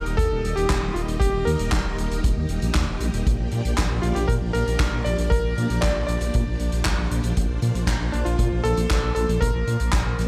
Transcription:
Already playing: string machine G3 A#3 D#4 G4 D#5, electric grand piano A#4
0.06 detuned saw bass D#1, closed hi-hat
0.17 detuned saw bass D#2, electric grand piano A4, kick, closed hi-hat
0.31 detuned saw bass D#1
0.44 detuned saw bass D#1, closed hi-hat
0.56 detuned saw bass D#1, electric grand piano G4, closed hi-hat
0.69 detuned saw bass D#1, kick, snare, clap, closed hi-hat
0.83 detuned saw bass D#1
0.94 detuned saw bass D#1, electric grand piano F4, closed hi-hat
1.08 detuned saw bass D#1, closed hi-hat
1.20 detuned saw bass D#1, electric grand piano G4, kick, closed hi-hat
1.34 detuned saw bass D#1
1.45 detuned saw bass D#2, electric grand piano A#4, closed hi-hat
1.59 detuned saw bass D#1, closed hi-hat
1.72 detuned saw bass D#1, kick, snare, clap, closed hi-hat
1.85 detuned saw bass D#1
1.98 detuned saw bass D#1, closed hi-hat
2.11 detuned saw bass D#1, closed hi-hat
2.24 detuned saw bass D#1, kick, closed hi-hat
2.37 detuned saw bass D#2
2.49 detuned saw bass D#1, closed hi-hat
2.62 detuned saw bass A#1, closed hi-hat
2.75 detuned saw bass D#2, kick, snare, clap, closed hi-hat
2.88 detuned saw bass D#1
3.00 detuned saw bass A#1, closed hi-hat
3.14 detuned saw bass D#1, closed hi-hat
3.26 detuned saw bass A#1, string machine F3 D4 D5, kick, closed hi-hat
3.39 detuned saw bass A#1
3.51 detuned saw bass A#2, closed hi-hat
3.65 detuned saw bass A#1, closed hi-hat
3.77 detuned saw bass A#1, kick, snare, clap, closed hi-hat
3.91 detuned saw bass A#1
4.02 detuned saw bass A#1, electric grand piano F4, closed hi-hat
4.15 detuned saw bass A#1, electric grand piano G4, closed hi-hat
4.28 detuned saw bass A#2, electric grand piano A#4, kick, closed hi-hat
4.42 detuned saw bass A#1
4.53 detuned saw bass A#1, electric grand piano A#4, closed hi-hat
4.67 detuned saw bass A#1, closed hi-hat
4.80 detuned saw bass A#1, kick, snare, clap, closed hi-hat
4.93 detuned saw bass A#1
5.04 detuned saw bass A#1, electric grand piano D5, closed hi-hat
5.18 detuned saw bass A#1, closed hi-hat
5.30 detuned saw bass A#1, electric grand piano A#4, kick, closed hi-hat
5.44 detuned saw bass A#1
5.57 detuned saw bass A#2, closed hi-hat
5.70 detuned saw bass A#1, closed hi-hat
5.81 detuned saw bass A#1, electric grand piano D5, kick, snare, clap, closed hi-hat
5.96 detuned saw bass A#1
6.07 detuned saw bass A#1, electric grand piano D5, closed hi-hat
6.21 detuned saw bass A#1, closed hi-hat
6.34 detuned saw bass A#2, kick, closed hi-hat
6.47 detuned saw bass A#1
6.59 detuned saw bass A#1, closed hi-hat
6.72 detuned saw bass A#1, closed hi-hat
6.85 detuned saw bass A#1, kick, snare, clap, closed hi-hat
6.98 detuned saw bass A#1
7.11 detuned saw bass A#1, closed hi-hat
7.23 detuned saw bass A#1, closed hi-hat
7.36 detuned saw bass A#1, string machine C5, kick, closed hi-hat
7.49 detuned saw bass A#1
7.62 detuned saw bass A#2, closed hi-hat
7.75 detuned saw bass A#1, closed hi-hat
7.87 detuned saw bass A#1, kick, snare, clap, closed hi-hat
8.01 detuned saw bass A#1
8.12 detuned saw bass A#1, electric grand piano D4, closed hi-hat
8.25 detuned saw bass A#1, electric grand piano F4, closed hi-hat
8.39 detuned saw bass A#2, kick, closed hi-hat
8.52 detuned saw bass A#1
8.64 detuned saw bass A#1, electric grand piano A4, closed hi-hat
8.77 detuned saw bass A#1, closed hi-hat
8.90 detuned saw bass A#1, kick, snare, clap, closed hi-hat
9.03 detuned saw bass A#1
9.15 detuned saw bass A#1, electric grand piano A4, closed hi-hat
9.29 detuned saw bass A#1, closed hi-hat
9.41 detuned saw bass A#1, electric grand piano A#4, kick, closed hi-hat
9.54 detuned saw bass A#1
9.67 detuned saw bass A#2, closed hi-hat
9.80 detuned saw bass A#1, closed hi-hat
9.93 detuned saw bass A#1, kick, snare, clap, closed hi-hat
10.06 detuned saw bass A#1
10.19 detuned saw bass A#1, snare, closed hi-hat

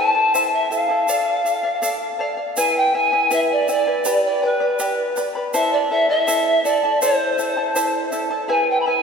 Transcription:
Already playing: charango E4 A4 E5 A5, pan flute A5
0.15 charango E4 A4 A5
0.34 charango E4 A4 C5 E5 A5, shaker
0.54 pan flute E5
0.70 charango E4 A4 E5 A5, pan flute F5, shaker
0.89 charango E4 A4 A5
1.08 charango A4 D5 F5, shaker
1.45 charango A4 D5 F5, shaker
1.63 charango D5 F5
1.82 charango A4 D5 F5, shaker
2.19 charango A4 D5 F5
2.37 charango D5 F5
2.57 charango E4 G#4 B4 E5 G#5, pan flute G#5, shaker
2.77 pan flute G5
2.94 charango E4 B4 E5 G#5, pan flute G#5
3.12 charango E4 B4 G#5
3.30 charango E4 G#4 B4 E5 G#5, pan flute E5, shaker
3.52 pan flute D5
3.68 charango E4 B4 E5 G#5, pan flute D5, shaker
3.87 charango E4 B4 G#5
4.05 charango G4 B4 D5 G5 B5, shaker
4.26 pan flute D5
4.42 charango B4 D5 G5 B5, pan flute B4
4.60 charango B4 D5 B5
4.79 charango G4 B4 D5 G5 B5, shaker
5.16 charango B4 D5 G5 B5, shaker
5.35 charango B4 D5 B5
5.54 charango E4 A4 C5 E5 A5, pan flute E5, shaker
5.73 pan flute D5
5.90 charango E4 A4 E5 A5, pan flute E5
6.09 charango E4 A4 A5, pan flute E5
6.27 charango E4 A4 C5 E5 A5, shaker
6.64 charango E4 A4 E5 A5, pan flute D5, shaker
6.83 charango E4 A4 A5
7.02 charango E4 A4 C5 E5 A5, pan flute C5, shaker
7.38 charango E4 A4 E5 A5, shaker
7.57 charango E4 A4 A5
7.75 charango E4 A4 C5 E5 A5, shaker
8.12 charango E4 A4 E5 A5, shaker
8.30 charango E4 A4 A5
8.48 charango E4 G#4 B4 E5 G#5, pan flute G#5
8.70 pan flute G5
8.80 pan flute B5
8.86 charango E4 B4 E5 G#5, pan flute G#5

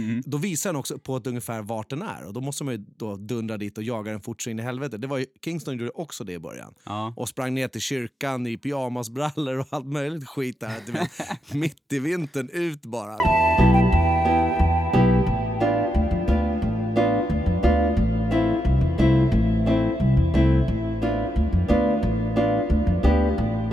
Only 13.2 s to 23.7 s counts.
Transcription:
13.23 upright bass E2, flute A5
13.58 upright bass B1, nylon-string guitar B3 E4 G4
13.74 flute G5
13.91 upright bass E2, flute G5
14.25 nylon-string guitar B3 E4 G4
14.59 upright bass E2
14.93 upright bass B1, nylon-string guitar B3 E4 G4
15.26 upright bass A1
15.60 nylon-string guitar B3 D4 F4
15.94 upright bass D2
16.11 upright bass F2
16.28 upright bass D2, nylon-string guitar B3 D4 F4
16.62 upright bass A1
16.96 nylon-string guitar B3 D4 F4
17.30 upright bass D2
17.46 upright bass F2
17.63 upright bass D2, nylon-string guitar B3 D4 F4
17.97 upright bass A1
18.31 nylon-string guitar A3 C4 E4
18.65 upright bass C2
18.81 upright bass E2
18.98 upright bass C2, nylon-string guitar A3 C4 E4
19.32 upright bass A1
19.66 nylon-string guitar A3 C4 E4
20.00 upright bass C2
20.17 upright bass E2
20.34 upright bass C2, nylon-string guitar A3 C4 E4
20.68 upright bass A1
21.02 nylon-string guitar B3 D4 F4
21.36 upright bass D2
21.52 upright bass F2
21.68 upright bass D2, nylon-string guitar B3 D4 F4
22.03 upright bass A1
22.36 nylon-string guitar B3 D4 F4
22.70 upright bass D2
22.87 upright bass F2
23.03 upright bass D2, nylon-string guitar B3 D4 G4
23.38 upright bass A1

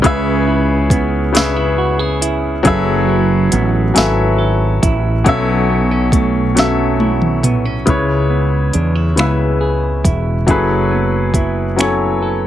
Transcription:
Already playing: clean electric guitar E3 A3 D4 F#4
0.02 fretless electric bass C#2, grand piano C#3 C#4 G#4 B4, clean electric guitar C#3, kick, closed hi-hat
0.06 grand piano E5
0.47 clean electric guitar E4
0.90 clean electric guitar B3, kick, closed hi-hat
1.32 grand piano C#3 C#4 G#4 B4, clean electric guitar D4, closed hi-hat
1.37 grand piano E5, snare
1.56 clean electric guitar E4
1.78 clean electric guitar F#4
1.99 clean electric guitar G#4
2.21 clean electric guitar E4, closed hi-hat
2.63 fretless electric bass F#1, grand piano F#3 C#4 G#4 A4 B4, clean electric guitar F#3, kick, closed hi-hat
2.67 grand piano E5
3.08 clean electric guitar E4
3.52 fretless electric bass A1, clean electric guitar B3, closed hi-hat
3.94 fretless electric bass G#1, grand piano F#3 C#4 A4 B4 G#5, clean electric guitar E4, snare, closed hi-hat
3.98 grand piano E5
4.38 clean electric guitar A4
4.82 fretless electric bass A1, clean electric guitar E4, kick, closed hi-hat
5.24 fretless electric bass B1, grand piano B2 F#3 C#4 A4, clean electric guitar B2, kick, closed hi-hat
5.29 grand piano E5
5.69 clean electric guitar B3
5.91 clean electric guitar C#4
6.12 clean electric guitar A3, kick, closed hi-hat
6.55 grand piano B2 F#3 C#4 A4, clean electric guitar C#4, snare, closed hi-hat
6.59 grand piano E5
7.00 clean electric guitar E4, high tom
7.22 mid tom
7.43 clean electric guitar B3, closed hi-hat, mid tom
7.65 clean electric guitar C#4
7.86 fretless electric bass C#2, grand piano C#3 G#3 E4 B4, clean electric guitar C#3, kick, closed hi-hat
7.90 grand piano C#5
8.30 clean electric guitar B3
8.73 fretless electric bass E2, clean electric guitar D4, closed hi-hat
8.95 clean electric guitar E4
9.16 fretless electric bass C#2, grand piano C#3 G#3 E4 B4, clean electric guitar B3, finger snap, closed hi-hat
9.20 grand piano E5
9.61 clean electric guitar G#4
10.04 fretless electric bass E1, clean electric guitar E4, kick, closed hi-hat
10.47 fretless electric bass F#1, grand piano F#3 C#4 E4 G#4 A4, clean electric guitar F#3, kick, closed hi-hat
10.51 grand piano B4
10.91 clean electric guitar B3
11.34 clean electric guitar E4, kick, closed hi-hat
11.76 grand piano F#3 C#4 E4 A4 G#5, clean electric guitar B3, closed hi-hat
11.81 grand piano C#5, finger snap
12.22 clean electric guitar A4

